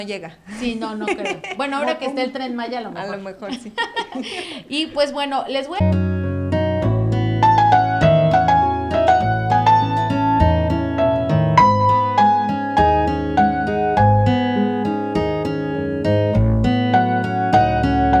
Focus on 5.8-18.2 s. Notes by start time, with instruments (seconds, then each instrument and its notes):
Already playing: upright bass F#2, nylon-string guitar F#2 F#3 C#4 D#4 F#4, steel-string acoustic guitar D#4
5.92 steel-string acoustic guitar C#4, nylon-string guitar D#4
6.23 nylon-string guitar C#3
6.52 nylon-string guitar B2, steel-string acoustic guitar D#4
6.81 upright bass A1, nylon-string guitar A2 E3 C#4 E4 F#4
7.12 steel-string acoustic guitar B3
7.42 nylon-string guitar E3, felt piano A5
7.58 felt piano G#5
7.72 nylon-string guitar C#4, steel-string acoustic guitar C#4, felt piano F#5
8.01 upright bass E2, nylon-string guitar A2, steel-string acoustic guitar D#3, felt piano E5
8.31 steel-string acoustic guitar C#4, nylon-string guitar E4, felt piano F#5
8.48 felt piano G#5
8.62 nylon-string guitar E3 F#4
8.91 nylon-string guitar C#4, steel-string acoustic guitar D#4, felt piano E5
9.07 nylon-string guitar E4, felt piano F#5
9.20 upright bass A1, nylon-string guitar A2
9.50 steel-string acoustic guitar B3, felt piano G#5
9.66 felt piano A5
9.81 nylon-string guitar E3 C#4
9.96 nylon-string guitar E4
10.10 steel-string acoustic guitar C#4, nylon-string guitar C#4
10.40 upright bass E2, nylon-string guitar A2, steel-string acoustic guitar D#4
10.70 steel-string acoustic guitar C#4, nylon-string guitar E4
10.98 nylon-string guitar B2, felt piano E5
11.29 nylon-string guitar A2, steel-string acoustic guitar D#3
11.57 upright bass G#1, nylon-string guitar G#2 B3, felt piano B5
11.89 steel-string acoustic guitar B3
12.18 nylon-string guitar G#3, felt piano G#5
12.49 steel-string acoustic guitar C#4, nylon-string guitar D#4
12.77 upright bass D#2, nylon-string guitar D#3 G#4, steel-string acoustic guitar D#4, felt piano G#5
13.07 steel-string acoustic guitar C#4, nylon-string guitar D#4
13.37 nylon-string guitar G#3, felt piano F#5
13.67 steel-string acoustic guitar D#4, nylon-string guitar G#4
13.96 upright bass G#1, nylon-string guitar G#2 B3, felt piano G#5
14.26 steel-string acoustic guitar B3
14.56 nylon-string guitar G#3
14.85 steel-string acoustic guitar C#4, nylon-string guitar D#4
15.15 upright bass D#2, nylon-string guitar D#3 G#4, steel-string acoustic guitar D#4
15.45 steel-string acoustic guitar C#4, nylon-string guitar D#4
15.75 nylon-string guitar F#2
16.04 nylon-string guitar G#2, steel-string acoustic guitar D#4
16.33 upright bass A1, nylon-string guitar A2 A3
16.64 steel-string acoustic guitar B3
16.93 nylon-string guitar F#3, felt piano F#5
17.23 nylon-string guitar C#4, steel-string acoustic guitar C#4
17.52 upright bass C#2, nylon-string guitar A2 A4, steel-string acoustic guitar D#4, felt piano F#5
17.83 nylon-string guitar C#4, steel-string acoustic guitar C#4
18.12 nylon-string guitar F#3, felt piano F#5